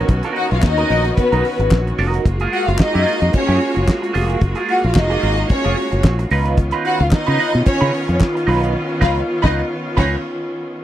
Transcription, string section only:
Already playing: D#3 B3 C#4 F#4
2.24 G#3 A#3 F4 F#4
6.31 D#3 B3 C#4 F4

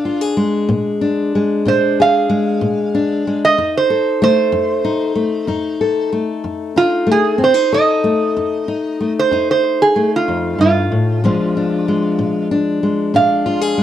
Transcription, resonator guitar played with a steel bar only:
Already playing: F5
1.68 C5
2.02 F5
3.45 D#5
3.77 C5
4.24 C5
6.77 F4
7.12 G#4
7.44 C5
7.74 D#5
9.19 C5
9.51 C5
9.82 G#4
10.16 F4
10.61 F4
13.16 F5

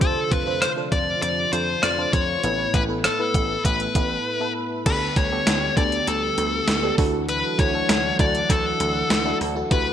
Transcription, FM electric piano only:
Already playing: D4 F4 A4 C5
0.46 D4 F4 A4 C5
0.76 D4 F4 A4 C5
1.52 D4 F4 A4 C5
1.98 D4 F4 A4 C5
2.43 A2 B3 E4 A4 B4
2.88 B3 E4 A4 B4
3.19 B3 E4 A4 B4
3.94 B3 E4 A4 B4
4.40 B3 E4 A4 B4
4.86 D3 B3 D4 G4 A4
5.31 B3 D4 G4 A4
5.76 B3 D4 G4 A4
6.83 B3 D4 G4 A4
6.97 D3 D4 E4 F#4 A4
7.73 D4 E4 F#4 A4
8.19 D4 E4 F#4 A4
9.25 D4 E4 F#4 A4
9.55 D4 E4 F#4 A4
9.70 D3 E4 F#4 G4 B4

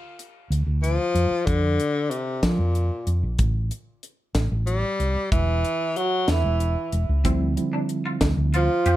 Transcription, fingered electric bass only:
0.50 D2
0.67 D2
1.15 F2
1.31 muted fingered electric bass stroke
1.47 F2
2.43 F3
2.59 F2
3.07 F2
3.23 A#1
3.39 A1
4.35 A1
4.52 A1
5.00 C2
5.16 muted fingered electric bass stroke
5.32 E1
6.28 E2
6.44 E1
6.93 E1
7.09 C#2
7.25 D2
8.21 D2
8.37 D2
8.86 F2

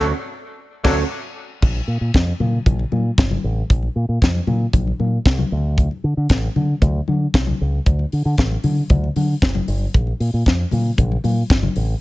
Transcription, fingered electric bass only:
Already playing: D2
0.85 D2
1.62 A#1
1.88 A#2
2.01 A#2
2.15 F2
2.40 A#2
2.66 A#1
2.92 A#2
3.18 G1
3.44 A1
3.70 A#1
3.96 A#2
4.09 A#2
4.22 F2
4.47 A#2
4.73 A#1
5.00 A#2
5.25 C2
5.52 D2
6.04 D3
6.17 D3
6.30 A1
6.56 D3
6.82 D2
7.08 D3
7.34 B1
7.61 C#2
7.86 D2
8.13 D3
8.25 D3
8.38 A1
8.64 D3
8.90 D2
9.16 D3
9.42 F#1
9.68 G1
9.94 A#1
10.20 A#2
10.34 A#2
10.46 F2
10.72 A#2
10.98 A#1
11.24 A#2
11.50 G1
11.76 A1

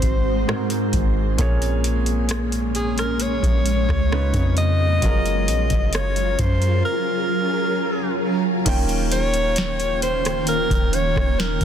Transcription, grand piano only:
Already playing: G#2 G#3 F#4 A#4 C5
0.48 G#2 G#3 F#4 A#4 C5
1.38 A#2 A#3 C#4 G#4 C#5
4.11 C#3 C#4 D#4 F4 B4
5.02 F#3 C#4 F4 G#4 A#4
8.65 D#3 A#3 C#4 F4 G5

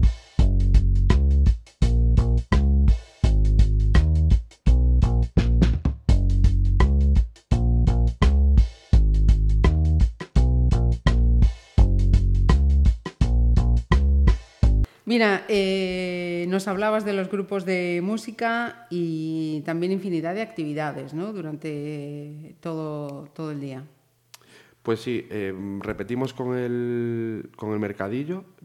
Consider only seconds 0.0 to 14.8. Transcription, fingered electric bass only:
0.39 F#1
1.11 C#2
1.82 A#1
2.18 A#1
2.53 C#2
3.24 G#1
3.96 D#2
4.67 B1
5.03 A#1
5.38 A#1
6.09 F#1
6.80 C#2
7.52 A#1
7.88 A#1
8.22 C#2
8.94 G#1
9.65 D#2
10.37 B1
10.72 A#1
11.07 A#1
11.78 F#1
12.50 C#2
13.22 A#1
13.57 A#1
13.92 C#2
14.63 G#1

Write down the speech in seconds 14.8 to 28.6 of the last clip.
Mira, eh, nos hablabas de los grupos de música y también infinidad de actividades, ¿no? Durante todo, todo el día. Pues sí, eh, repetimos con el, con el mercadillo.